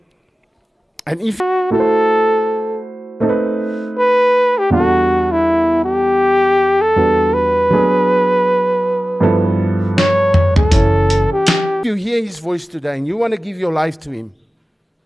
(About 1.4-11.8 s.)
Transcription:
Already playing: grand piano A3 D4 C#5, flugelhorn F#4
1.70 grand piano A3 E4 F#4 A4, flugelhorn A4
1.80 grand piano C5
3.20 grand piano A3 C4 D#4 A4
3.29 grand piano B4
3.98 flugelhorn B4
4.58 flugelhorn G4
4.70 grand piano E2 G3 D4 G4 F#5, flugelhorn F#4
4.79 grand piano A4
5.32 flugelhorn E4
5.85 flugelhorn G4
6.82 flugelhorn A4
6.96 grand piano E2 G3 D4 F#4 B4
7.34 flugelhorn B4
7.70 grand piano F#3 A3 D4 G#4
7.78 grand piano B3
9.20 grand piano G2 F3 B3 E4 A4
9.98 flugelhorn C#5, snare
10.34 mid tom
10.56 flugelhorn A4, floor tom
10.70 upright bass F#1, grand piano E3 C#4 E4 C#5, kick, closed hi-hat
11.10 closed hi-hat
11.32 flugelhorn G4
11.47 snare, closed hi-hat

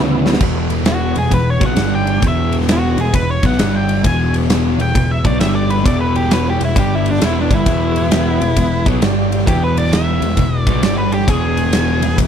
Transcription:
Already playing: picked electric bass D2, distorted electric guitar E2 C#3
0.00 tonewheel organ B3 E4
0.25 distorted electric guitar E2 B2, snare
0.33 snare
0.40 picked electric bass E1, distorted electric guitar E2 B2 E3, tonewheel organ B3 E4 G#4 B4, kick, crash
0.70 ride
0.85 lead electric guitar F#4, snare, ride
1.16 picked electric bass E1, distorted electric guitar E2 B2, lead electric guitar G#4, ride
1.31 picked electric bass E1, distorted electric guitar E2 B2, lead electric guitar B4, kick, ride
1.50 lead electric guitar C#5
1.60 picked electric bass B1, distorted electric guitar B2 F#3 B3, kick, ride
1.66 lead electric guitar F#5
1.76 picked electric bass G1, distorted electric guitar G2 D3 G3, tonewheel organ G3, snare, ride
1.80 tonewheel organ D4 G4 D5
1.95 lead electric guitar G5
2.07 ride
2.22 picked electric bass E1, distorted electric guitar E2 B2 E3, kick, ride
2.27 tonewheel organ B3 E4 G#4 B4, lead electric guitar E5
2.52 ride
2.61 snare
2.69 lead electric guitar F#4, snare, ride
2.96 picked electric bass E1, distorted electric guitar E2 B2, ride
3.01 lead electric guitar G#4
3.14 picked electric bass E1, distorted electric guitar E2 B2, lead electric guitar B4, kick, ride
3.31 lead electric guitar C#5
3.43 picked electric bass B1, distorted electric guitar B2 F#3 B3, lead electric guitar F#5, kick, ride
3.52 snare
3.58 picked electric bass G1, distorted electric guitar G2 D3 G3, tonewheel organ G3 D4 G4 D5, snare, ride
3.76 lead electric guitar G5
3.89 ride
4.03 picked electric bass E1, distorted electric guitar E2 B2 E3, tonewheel organ B3 E4 G#4 B4, lead electric guitar G#5, kick, ride
4.34 ride
4.50 snare, ride
4.79 picked electric bass E1, distorted electric guitar E2 B2, lead electric guitar G5, ride
4.95 picked electric bass E1, distorted electric guitar E2 B2, kick, ride
5.11 lead electric guitar E5
5.24 picked electric bass B1, distorted electric guitar B2 F#3 B3, lead electric guitar D5, kick, ride
5.40 picked electric bass G1, distorted electric guitar G2 D3 G3, tonewheel organ G3 D4 G4 D5, lead electric guitar E5, snare, ride
5.55 lead electric guitar D5
5.70 lead electric guitar B4, ride
5.85 picked electric bass E1, distorted electric guitar E2 B2 E3, tonewheel organ B3 E4 G#4 B4, lead electric guitar D5, kick, ride
6.01 lead electric guitar B4
6.16 lead electric guitar G4, ride
6.31 lead electric guitar B4, snare, ride
6.50 lead electric guitar G4
6.61 picked electric bass E1, distorted electric guitar E2 B2, ride
6.65 lead electric guitar E4
6.74 picked electric bass G1, distorted electric guitar G2 D3 G3, tonewheel organ G3 D4 G4 D5, kick, ride
6.79 lead electric guitar G4
6.95 lead electric guitar E4
7.06 ride
7.11 lead electric guitar D4, snare
7.20 picked electric bass E1, distorted electric guitar E2 B2 E3, tonewheel organ C4 F4 A4 C5, snare, ride
7.25 lead electric guitar E4
7.36 tonewheel organ B3 E4 G#4 B4
7.41 lead electric guitar D4
7.50 picked electric bass G1, distorted electric guitar G2 D3 G3, lead electric guitar E4, kick, ride
7.65 picked electric bass E1, distorted electric guitar E2 B2 E3, kick, ride
7.96 ride
8.11 snare, ride
8.41 picked electric bass E1, distorted electric guitar E2 B2, ride
8.56 picked electric bass E1, distorted electric guitar E2 B2, kick, ride
8.86 picked electric bass B1, distorted electric guitar B2 F#3 B3, kick, ride
9.01 picked electric bass G1, distorted electric guitar G2 D3 G3, tonewheel organ G3 D4 G4 D5, snare, ride
9.32 ride
9.46 picked electric bass E1, distorted electric guitar E2 B2 E3, tonewheel organ B3 E4 G#4 B4, lead electric guitar G4, kick, ride
9.64 lead electric guitar B4
9.77 lead electric guitar D5, ride
9.86 snare
9.92 lead electric guitar E5, snare, ride
10.22 picked electric bass E1, distorted electric guitar E2 B2, ride
10.37 picked electric bass E1, distorted electric guitar E2 B2, kick, ride
10.59 lead electric guitar D5
10.66 picked electric bass B1, distorted electric guitar B2 F#3 B3, kick, ride
10.83 picked electric bass G1, distorted electric guitar G2 D3 G3, tonewheel organ G3 D4 G4 D5, lead electric guitar D5, snare, ride
10.98 lead electric guitar B4
11.12 lead electric guitar G4, ride
11.28 picked electric bass E1, distorted electric guitar E2 B2 E3, tonewheel organ C4 F4 A4 C5, lead electric guitar G#4, kick, ride
11.43 tonewheel organ B3 E4 G#4 B4
11.57 ride
11.73 snare, ride
12.02 picked electric bass E1, distorted electric guitar E2 B2, ride
12.18 picked electric bass E1, distorted electric guitar E2 B2, kick, ride

